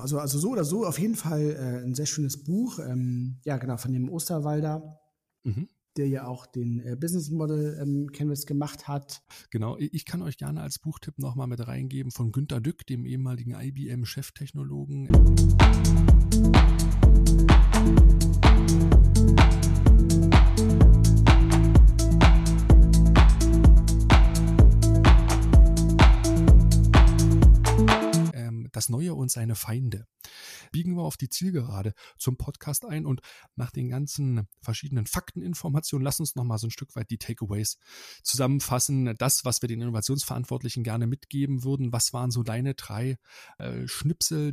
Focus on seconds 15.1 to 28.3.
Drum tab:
HH |--o--oo---o---o-|--o---o---o---o-|--o--oo---o---o-|--o---o---o---o-|
SH |xxxxxxxxxxxxxxxx|xxxxxxxxxxxxxxxx|xxxxxxxxxxxxxxxx|xxxxxxxxxxxxxxxx|
CP |----x-------x---|----x-x-----x---|----x-------x---|----x-x-----x---|
BD |o---o---o---o---|o---o---o---o---|o---o---o---o---|o---o---o---o---|

HH |--o--oo---o---o-|--o---o---o---o-|--o--oo---o---o-|
SH |xxxxxxxxxxxxxxxx|xxxxxxxxxxxxxxxx|xxxxxxxxxxxxxxxx|
CP |----x-------x---|----x-x-----x---|----x-----x-x---|
BD |o---o---o---o---|o---o---o---o---|o---o---o-------|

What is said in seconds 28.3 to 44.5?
ähm, Das Neue und seine Feinde. Biegen wir auf die Zielgerade zum Podcast ein und nach den ganzen verschiedenen Fakteninformationen, lass uns nochmal so ein Stück weit die Takeaways zusammenfassen. Das, was wir den Innovationsverantwortlichen gerne mitgeben würden. Was waren so deine drei äh, Schnipsel,